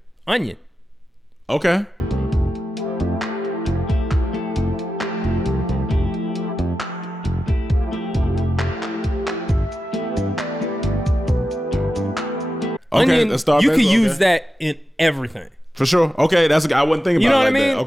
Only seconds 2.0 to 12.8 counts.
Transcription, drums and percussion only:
2.11 closed hi-hat
2.32 kick, closed hi-hat
2.55 closed hi-hat
2.77 closed hi-hat
3.00 closed hi-hat
3.22 clap, closed hi-hat
3.45 closed hi-hat
3.66 closed hi-hat
3.90 kick, closed hi-hat
4.11 kick, clap, closed hi-hat
4.35 closed hi-hat
4.56 closed hi-hat
4.79 closed hi-hat
5.01 clap, closed hi-hat
5.24 closed hi-hat
5.46 closed hi-hat
5.69 closed hi-hat
5.91 kick, closed hi-hat
6.14 closed hi-hat
6.35 closed hi-hat
6.59 closed hi-hat
6.80 clap, closed hi-hat
7.03 closed hi-hat
7.25 closed hi-hat
7.48 kick, closed hi-hat
7.70 kick, closed hi-hat
7.93 closed hi-hat
8.14 kick, closed hi-hat
8.38 closed hi-hat
8.59 clap, closed hi-hat
8.83 clap, closed hi-hat
9.04 kick, closed hi-hat
9.27 clap, closed hi-hat
9.49 kick, closed hi-hat, cabasa
9.72 closed hi-hat, cabasa
9.94 closed hi-hat
10.17 closed hi-hat, cabasa
10.39 clap, closed hi-hat, cabasa
10.62 closed hi-hat, cabasa
10.83 closed hi-hat
11.06 kick, closed hi-hat, cabasa
11.28 kick, closed hi-hat, cabasa
11.51 closed hi-hat, cabasa
11.73 closed hi-hat
11.96 closed hi-hat, cabasa
12.17 clap, closed hi-hat, cabasa
12.40 closed hi-hat, cabasa
12.62 closed hi-hat

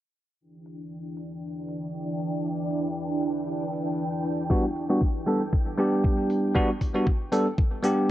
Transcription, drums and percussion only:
0.66 open hi-hat
1.17 open hi-hat
1.68 open hi-hat
2.20 open hi-hat
2.71 open hi-hat
3.22 open hi-hat
3.73 open hi-hat
4.25 open hi-hat
4.50 kick
4.76 open hi-hat
5.01 kick
5.27 open hi-hat
5.53 kick
5.78 open hi-hat
6.04 kick
6.30 open hi-hat
6.55 kick
6.81 kick, open hi-hat
7.07 kick
7.32 open hi-hat
7.58 kick
7.84 open hi-hat

